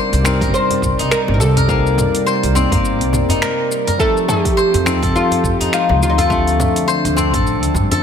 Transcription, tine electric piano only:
Already playing: G3 C4 D#4 A#4
0.23 G3 C4 D#4
0.27 A#4
1.68 G3 C4 D#4 A#4
2.54 G3 A#3 C4 D#4
3.98 F3 C4 D#4 A4
4.84 F3 C4 D#4 A4
6.29 F3 C4 D4 A4
7.15 F3 C4 D4 A4
7.89 F3 C4 D4
7.93 A4

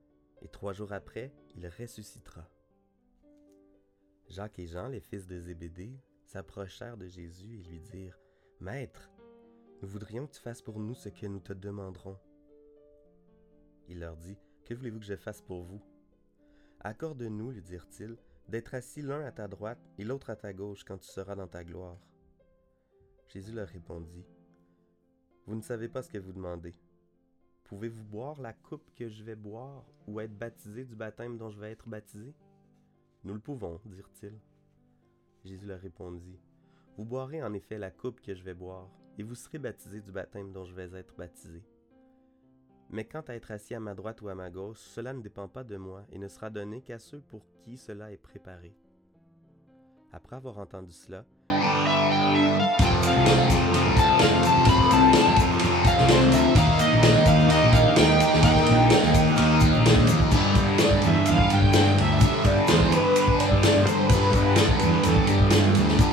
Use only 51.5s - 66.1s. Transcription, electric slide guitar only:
Already playing: G5
51.87 E5
52.12 G5
52.35 E5
52.60 F5
52.86 G5
53.07 F5
53.99 A5
54.21 F5
54.47 A5
54.69 B5
54.93 A5
55.87 F5
56.11 C5
56.34 E5
56.57 F5
56.81 D#5
57.27 F5
57.51 D#5
57.74 F5
57.98 G5
58.44 G5
59.36 F5

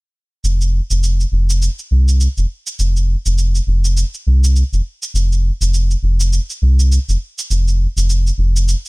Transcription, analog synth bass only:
0.44 F1
0.90 F1
1.32 F1
1.91 C2
2.37 F1
2.79 F1
3.26 F1
3.67 F1
4.27 C2
4.73 F1
5.14 F1
5.61 F1
6.03 F1
6.62 C2
7.09 F1
7.50 F1
7.96 F1
8.38 F1

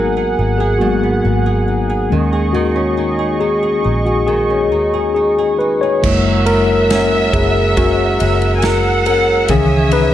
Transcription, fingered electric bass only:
Already playing: G#1
0.39 G#1
1.25 G#1
2.12 D#2
3.86 A#1
4.72 D#2
6.04 F#1
7.33 F#1
8.21 F#1
9.49 C#2

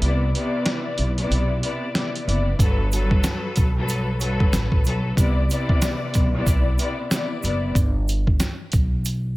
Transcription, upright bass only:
0.02 C2
0.98 B1
1.31 B1
2.27 F#1
2.59 G1
3.57 B1
4.41 G1
4.53 A1
4.86 B1
5.17 C2
6.15 B1
6.47 B1
7.44 F#1
7.75 G1
8.74 B1

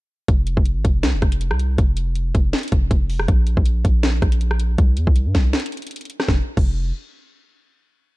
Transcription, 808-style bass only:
0.28 F1
0.57 F1
0.76 G#1
0.85 F1
1.03 C2
1.13 F1
1.22 F1
1.51 C2
1.78 F1
2.35 F1
2.72 F1
2.91 F1
3.28 A#1
3.57 A#1
3.85 A#1
4.22 A#1
4.78 C2
4.97 E2
5.07 C2
5.26 G2
5.35 C2
6.28 F1
6.57 F1

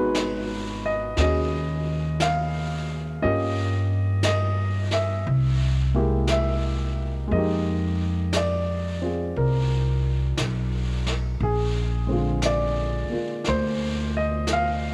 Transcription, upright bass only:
Already playing: G#1
1.17 D#2
3.24 G2
5.27 C2
7.31 F2
9.36 C2
10.38 B1
11.40 A#1
13.11 muted upright bass stroke
13.47 D2

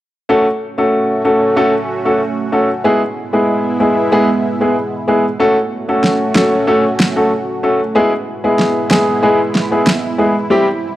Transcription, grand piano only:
0.29 A3 C#4 F#4 A4
0.78 A3 C#4 F#4 A4
1.25 A3 C#4 F#4 A4
1.56 A3 C#4 F#4 A4
2.05 A3 C#4 F#4 A4
2.52 A3 C#4 F#4 A4
2.84 G#3 B3 E4 G#4
3.33 G#3 B3 E4 G#4
3.80 G#3 B3 E4 G#4
4.12 G#3 B3 E4 G#4
4.61 G#3 B3 E4 G#4
5.08 G#3 B3 E4 G#4
5.40 A3 C#4 F#4 A4
5.88 A3 C#4 F#4 A4
6.35 A3 C#4 F#4 A4
6.67 A3 C#4 F#4 A4
7.16 A3 C#4 F#4 A4
7.63 A3 C#4 F#4 A4
7.95 G#3 B3 E4 G#4
8.44 G#3 B3 E4 G#4
8.91 G#3 B3 E4 G#4
9.22 G#3 B3 E4 G#4
9.71 G#3 B3 E4 G#4
10.18 G#3 B3 E4 G#4
10.50 G3 C4 E4 G4

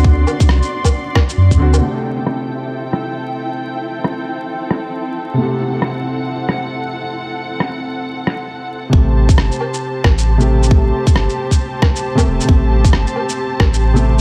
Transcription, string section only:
Already playing: F#4 D5 C6
1.81 C4 A4 G5
5.38 F#5
8.92 G4 C5 A5

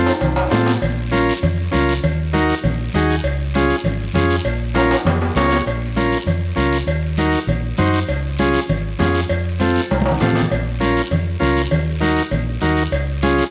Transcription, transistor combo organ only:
Already playing: C4 F4 A4
0.51 C4 F4 A4
1.11 C#4 F4 A#4
1.71 C#4 F4 A#4
2.33 D#4 F#4 A#4
2.94 D#4 F#4 G#4
3.55 C#4 F4 G#4
4.15 C#4 F4 G#4
4.74 C#4 F4 A#4
5.36 C#4 F4 A#4 C#5
5.96 C#4 F4 A#4
6.56 C#4 F4 A#4
7.18 D#4 F#4 A#4
7.78 D#4 F#4 C5
8.39 C#4 F4 G#4
8.99 C#4 F4 G#4
9.60 C4 F4 A4
10.21 C4 F4 A4
10.80 C#4 F4 A#4
11.40 C#4 F4 A#4
12.00 D#4 F#4 A#4
12.61 D#4 F#4 A#4
13.23 C#4 F4 G#4

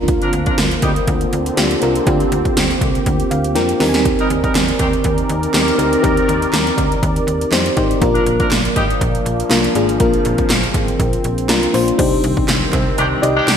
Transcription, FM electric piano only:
Already playing: C4 D4 F4 A#4
1.56 C4 D4 F4 G4
1.81 C4 D4 F4 A#4
2.06 C4 D4 F4 G4
3.31 F5
3.55 C4 D4 F4 A#4 G5
3.80 C4 D#4 G4 A#4
3.89 G#5
5.53 C4 D#4 G4 A#4
5.78 C4 D#4 G4 A#4
6.02 C4 D#4 G4 A#4
7.51 C4 D#4 G4 C5
7.76 C4 D#4 G4 C5
8.01 A#3 D4 F4 A#4
9.49 A#3 D4 F4 A#4
9.75 A#3 D4 F4 G#4
9.99 A#3 D4 F4 A#4
11.48 A#3 D4 F4 A#4
11.73 A#3 D4 F4 C5
11.98 D4 D#4 G4 C5
13.22 D#4 G4 D5 D#5

